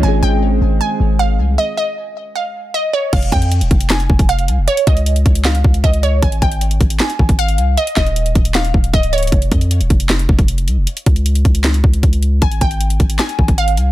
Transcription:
<<
  \new Staff \with { instrumentName = "Synth pluck" } { \time 4/4 \key f \minor \tempo 4 = 155 aes''8 g''4. aes''4 f''4 | ees''8 ees''4. f''4 ees''8 des''8 | f''8 g''4. aes''4 f''4 | des''8 ees''4. f''4 ees''8 des''8 |
aes''8 g''4. aes''4 f''4 | ees''8 ees''4. f''4 ees''8 des''8 | r1 | r1 |
aes''8 g''4. aes''4 f''4 | }
  \new Staff \with { instrumentName = "Ambient pad" } { \time 4/4 \key f \minor <aes aes' c'' ees''>1 | r1 | r1 | r1 |
r1 | r1 | r1 | r1 |
r1 | }
  \new Staff \with { instrumentName = "Synth keys" } { \time 4/4 \key f \minor <ees aes c' aes'>1 | r1 | r1 | r1 |
r1 | r1 | r1 | r1 |
r1 | }
  \new Staff \with { instrumentName = "808-style bass" } { \clef bass \time 4/4 \key f \minor aes,,8 aes,,4 aes,,8 r8 aes,,4 c,8 | r1 | f,,8 f,8. ees,,16 f,,4 f,,4 c,16 f,,16 | r8 des,4 des,4 des,8 des,4 |
aes,,8 aes,,4 aes,,8 r8 aes,,4 c,8 | r8 ees,,4 ees,,4 ees,,8 des,,4 | f,,8 f,8. ees,,16 f,,4 f,,4 c,16 f,,16 | r8 des,4 des,4 des,8 des,4 |
aes,,8 aes,,4 aes,,8 r8 aes,,4 c,8 | }
  \new DrumStaff \with { instrumentName = "Drums" } \drummode { \time 4/4 r4 r4 r4 r4 | r4 r4 r4 r4 | <cymc hh bd>16 hh16 <hh bd>16 hh16 hh16 hh16 <hh bd>16 hh16 <hc hh sn>16 hh16 bd16 <hh bd>16 hh16 hh16 hh8 | hh16 hh16 <hh bd>16 hh16 hh16 hh16 <hh bd>16 hh16 <hc hh sn>16 hh16 bd16 hh16 <hh bd>16 hh16 hh8 |
<hh bd>16 hh16 <hh bd>16 hh16 hh16 hh16 <hh bd>16 hh16 <hc hh sn>16 hh16 bd16 <hh bd>16 hh16 hh16 hh8 | hh16 hh16 <hc hh bd sn>16 hh16 hh16 hh16 <hh bd>16 hh16 <hc hh sn>16 hh16 bd16 hh16 <hh bd>16 hh16 hh32 hh32 hh32 hh32 | <hh bd>16 hh16 <hh bd>16 hh16 hh16 hh16 <hh bd>16 hh16 <hc hh sn>16 hh16 bd16 <hh bd>16 hh16 hh16 hh8 | hh16 hh16 <hh bd>16 hh16 hh16 hh16 <hh bd>16 hh16 <hc hh sn>16 hh16 bd16 hh16 <hh bd>16 hh16 hh8 |
<hh bd>16 hh16 <hh bd>16 hh16 hh16 hh16 <hh bd>16 hh16 <hc hh sn>16 hh16 bd16 <hh bd>16 hh16 hh16 hh8 | }
>>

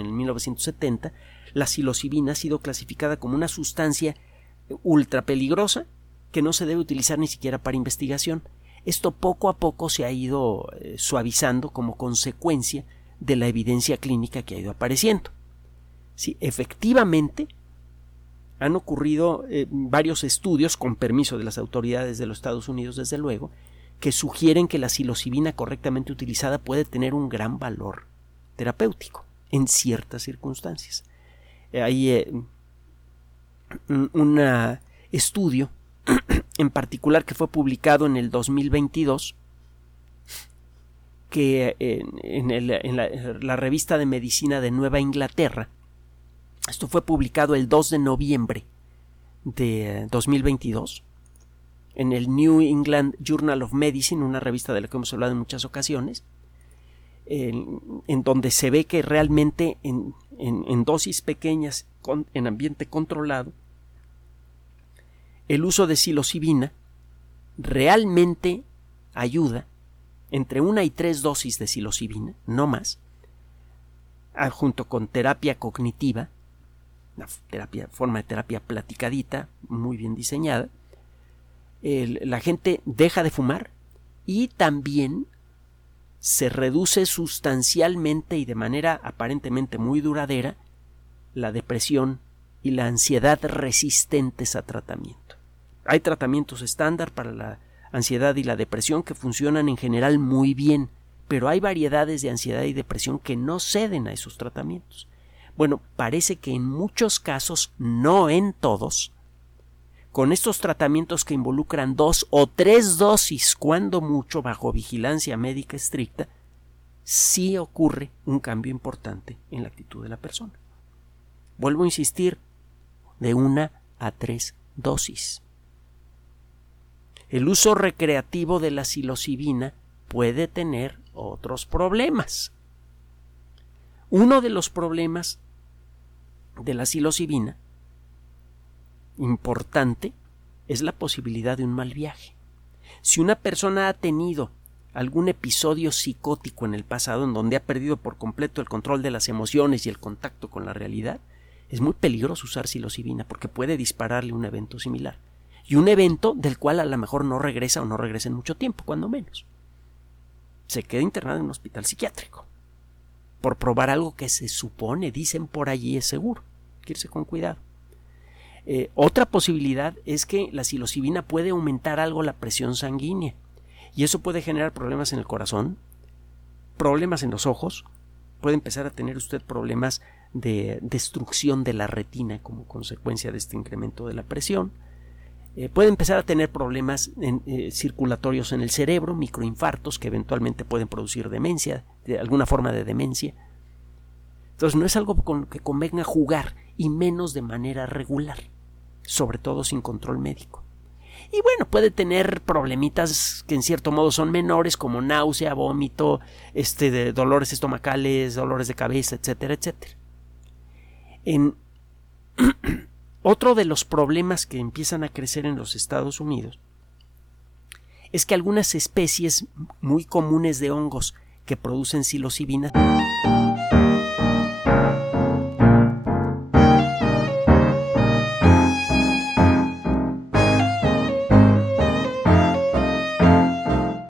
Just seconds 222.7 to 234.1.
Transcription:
<<
  \new Staff \with { instrumentName = "Violin" } { \time 4/4 \key ees \mixolydian \tempo 4 = 126 g''8 bes''8 \tuplet 3/2 { g''8. r16 f''8 } ees''2 | des''2 r2 | g''8 f''8 ees''8 des''8 c''8 des''8 ees''4 | aes''2. r4 |
aes''8 f''8 ees''8 des''8 c''8 des''8 ees''8 c''8 | f''8 des''8 ees''4 f''4. r8 | }
  \new Staff \with { instrumentName = "Bandoneon" } { \time 4/4 \key ees \mixolydian r1 | r1 | r1 | r1 |
<aes c' ees'>8 r8 <aes c' ees'>8 r8 <aes c' ees'>8 r8 <aes c' ees'>8 r8 | <a ees' f'>8 r8 <a ees' f'>8 r8 <a ees' f'>8 r8 <a ees' f'>8 r8 | }
  \new Staff \with { instrumentName = "Grand piano" } { \clef bass \time 4/4 \key ees \mixolydian <ees, ees g bes g'>8 r8 <bes,, bes, ees g bes g'>8 r8 <ees, ees g bes g'>8 r8 <bes,, bes, ees g bes g'>8 r8 | <bes,, bes, des aes bes f'>8 r8 <f,, f, des aes bes f'>8 r8 <bes,, bes, des aes bes f'>8 r8 <f,, f, des aes bes f'>8 r8 | <ees, des ees g bes ees'>8 r8 <bes,, bes, des g bes ees'>8 r8 <ees, des ees g bes ees'>8 r8 <bes,, bes, des g bes ees'>8 r8 | <f, c f aes ees'>8 r8 <c, c f aes ees'>8 r8 <f, c f aes ees'>8 r8 <c, c f aes ees'>8 r8 |
<aes,, aes, c ees aes ees'>8 r8 <ees,, ees, c ees aes ees'>8 r8 <aes,, aes, c ees aes ees'>8 r8 <ees,, ees, c ees aes ees'>8 r8 | <f, c f a ees'>8 r8 <c, c f a ees'>8 r8 <f, c f a ees'>8 r8 <c, c f a ees'>8 r8 | }
  \new Staff \with { instrumentName = "Double bass" } { \clef bass \time 4/4 \key ees \mixolydian ees,8 r8 bes,,8 r8 ees,8 r8 bes,,8 r8 | bes,,8 r8 f,,8 r8 bes,,8 r8 f,,8 r8 | ees,8 r8 bes,,8 r8 ees,8 r8 bes,,8 r8 | f,8 r8 c,8 r8 f,8 r8 c,8 r8 |
aes,,8 r8 ees,8 r8 aes,,8 r8 ees,8 r8 | f,8 r8 c,8 r8 f,8 r8 c,8 r8 | }
>>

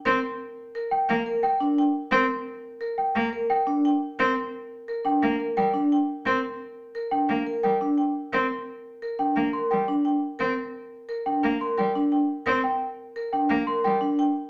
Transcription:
<<
  \new Staff \with { instrumentName = "Celesta" } { \time 6/4 \key g \minor \tempo 4 = 174 r2 r8 g''8 r4 g''8 r4. | r2 r8 g''8 r4 g''8 r4. | r2 r8 g''8 r4 g''8 r4. | r2 r8 g''8 r4 g''8 r4. |
r2 r8 g''8 r8 c'''8 g''8 r4. | r2 r8 g''8 r8 c'''8 g''8 r4. | r8 g''8 r4. g''8 r8 c'''8 g''8 r4. | }
  \new Staff \with { instrumentName = "Marimba" } { \time 6/4 \key g \minor bes'8 r4. bes'8 r4. bes'8 r8 g''8 r8 | bes'8 r4. bes'8 r4. bes'8 r8 g''8 r8 | bes'8 r4. bes'8 r4. bes'8 r8 g''8 r8 | bes'8 r4. bes'8 r4. bes'8 r8 g''8 r8 |
bes'8 r4. bes'8 r4. bes'8 r8 g''8 r8 | bes'8 r4. bes'8 r4. bes'8 r8 g''8 r8 | bes'8 r4. bes'8 r4. bes'8 r8 g''8 r8 | }
  \new Staff \with { instrumentName = "Vibraphone" } { \time 6/4 \key g \minor r2. r8 bes'8 r8 d'8 r4 | r2. r8 bes'8 r8 d'8 r4 | r2 r8 d'8 r8 bes'8 r8 d'8 r4 | r2 r8 d'8 r8 bes'8 r8 d'8 r4 |
r2 r8 d'8 r8 bes'8 r8 d'8 r4 | r2 r8 d'8 r8 bes'8 r8 d'8 r4 | r2 r8 d'8 r8 bes'8 r8 d'8 r4 | }
  \new Staff \with { instrumentName = "Cello" } { \time 6/4 \key g \minor c'8 r2 r8 bes8 r2 r8 | c'8 r2 r8 bes8 r2 r8 | c'8 r2 r8 bes8 r8 g8 r4. | c'8 r2 r8 bes8 r8 g8 r4. |
c'8 r2 r8 bes8 r8 g8 r4. | c'8 r2 r8 bes8 r8 g8 r4. | c'8 r2 r8 bes8 r8 g8 r4. | }
>>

